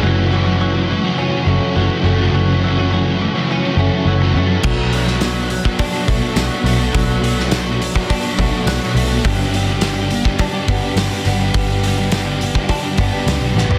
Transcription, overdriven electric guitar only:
X:1
M:4/4
L:1/16
Q:1/4=104
K:Bdor
V:1 name="Overdriven electric guitar"
[F,,C,F,A,CF]2 [F,A,CF] [F,A,CF] [F,,C,F,A,CF] [F,A,CF]2 [F,A,CF]2 [F,A,CF] [F,A,CF] [F,A,CF] [F,,C,F,A,CF]2 [F,A,CF] [F,A,CF] | [F,,C,F,A,CF]2 [F,A,CF] [F,A,CF] [F,,C,F,A,CF] [F,A,CF]2 [F,A,CF]2 [F,A,CF] [F,A,CF] [F,A,CF] [F,,C,F,A,CF]2 [F,A,CF] [F,A,CF] | [B,,F,B,DF]2 [F,B,DF] [B,DF] [B,,F,B,DF] [B,DF]2 [B,DF]2 [B,DF] [F,B,DF] [B,DF] [B,,F,B,DF]2 [F,B,DF] [B,DF] | [B,,F,B,DF]2 [F,B,DF] [B,DF] [B,,F,B,DF] [B,DF]2 [B,DF]2 [B,DF] [F,B,DF] [B,DF] [B,,F,B,DF]2 [F,B,DF] [B,DF] |
[=G,,D,=G,B,D=G]2 [G,B,DG] [G,B,DG] [G,,D,G,B,DG] [G,B,DG]2 [G,B,DG]2 [G,B,DG] [G,B,DG] [G,B,DG] [G,,D,G,B,DG]2 [G,B,DG] [G,B,DG] | [=G,,D,=G,B,D=G]2 [G,B,DG] [G,B,DG] [G,,D,G,B,DG] [G,B,DG]2 [G,B,DG]2 [G,B,DG] [G,B,DG] [G,B,DG] [G,,D,G,B,DG]2 [G,B,DG] [G,B,DG] |]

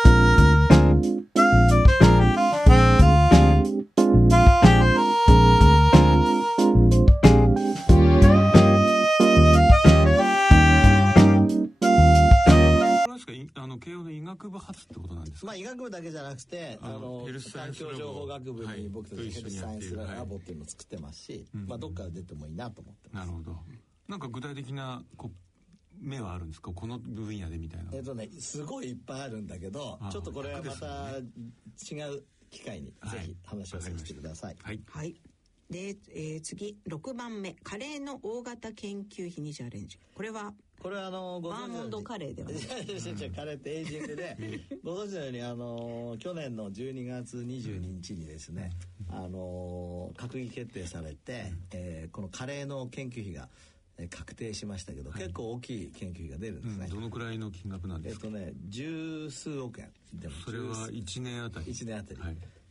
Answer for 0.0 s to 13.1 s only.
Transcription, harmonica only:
X:1
M:4/4
L:1/16
Q:1/4=92
K:Bbmix
V:1 name="Harmonica"
B6 z2 f2 d c B G F D | C2 F4 z4 F2 G c B2- | B8- B2 z6 | z2 e8 f e2 _d G2- |
G6 z2 f4 e2 f2 |]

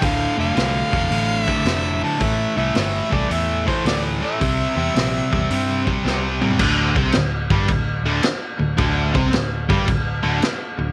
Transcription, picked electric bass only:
X:1
M:4/4
L:1/8
Q:"Swing" 1/4=110
K:Dm
V:1 name="Picked electric bass" clef=bass
D,,, F,,, C,, F,,, A,,,2 F,,,2 | A,,, C,, G,,, C,, E,,2 D,,2 | C,, E,, B,,, E,, G,,2 C,,2 | D,,, C,, D,,, G,,, D,,, D,,, z D,,, |
D,,, C,, D,,, G,,, D,,, D,,, z D,,, |]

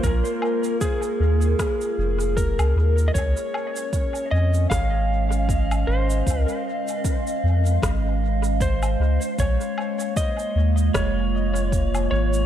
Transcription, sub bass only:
X:1
M:4/4
L:1/16
Q:"Swing 16ths" 1/4=77
K:Bbm
V:1 name="Sub bass" clef=bass
B,,, z4 z E,,2 z2 F,,,3 D,, E,,2 | D,, z4 z F,,2 A,,,6 A,,,2 | D,, z4 z F,,2 A,,,6 D,, z | B,,, z4 z E,,2 F,,,6 A,,,2 |]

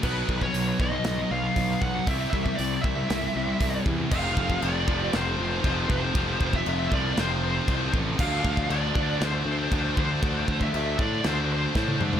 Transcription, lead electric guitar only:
X:1
M:4/4
L:1/16
Q:1/4=118
K:none
V:1 name="Lead electric guitar"
B3 ^c3 ^d4 f4 ^f2 | e2 e2 d2 e8 z2 | f4 d4 c6 c2- | c3 e3 d2 c2 c4 z2 |
f4 d4 c6 c2- | c3 e3 d2 c2 c4 z2 |]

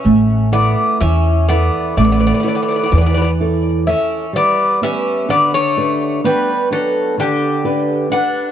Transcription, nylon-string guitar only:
X:1
M:9/8
L:1/8
Q:3/8=42
K:Glyd
V:1 name="Nylon-string guitar"
A, [EAe] E, [EAe] A, [EAc] E, [EAc] [EAc] | G, [B,GB] D, [DGB] B, [DBg] D, [DGB] [DGB] |]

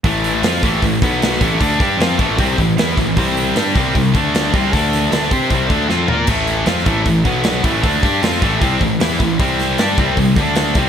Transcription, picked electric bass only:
X:1
M:4/4
L:1/8
Q:1/4=154
K:Am
V:1 name="Picked electric bass" clef=bass
A,,,2 F,, A,,, A,,, B,,,2 A,,, | D,, G,, F,, A,,, C,, A,,, E,, A,,, | C,,2 G,, C,, C,, D,,2 C,, | D,,2 D,, C, C,, D,, F,, _B,, |
A,,,2 F,, A,,, A,,, B,,,2 A,,, | D,, G,, F,, A,,, C,, A,,, E,, A,,, | C,,2 G,, C,, C,, D,,2 C,, |]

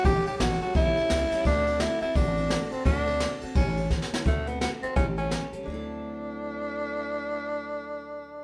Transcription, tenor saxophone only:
X:1
M:4/4
L:1/16
Q:"Swing" 1/4=171
K:Dmix
V:1 name="Tenor saxophone"
G2 G3/2 G/2 F2 F2 E8 | D4 E2 E2 D4- D3/2 D/2 C2 | D6 z2 ^C4 z4 | A,2 B,2 B,2 C2 ^C2 C4 z2 |
D16- | D16 |]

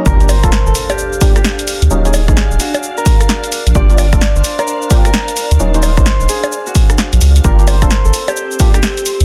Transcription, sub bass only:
X:1
M:4/4
L:1/16
Q:"Swing 16ths" 1/4=130
K:Gm
V:1 name="Sub bass" clef=bass
G,,,3 D,,, z G,,, z8 z D,, | E,,,3 B,,, z E,,, z8 z B,,, | G,,,3 D,,, z G,,, z8 z D,, | E,,,3 B,,, z E,,, z6 z B,,, _D,, z |
G,,,3 D,,, z G,,, z8 z D,, |]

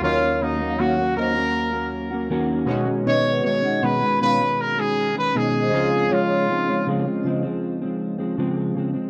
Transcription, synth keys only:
X:1
M:4/4
L:1/8
Q:1/4=79
K:Db
V:1 name="Synth keys"
[E,,G,B,DEf]6- [E,,G,B,DEf] [_C,A,DEG]- | [_C,A,DEG]6- [C,A,DEG] [D,A,DEF]- | [D,A,DEF]6- [D,A,DEF] z |]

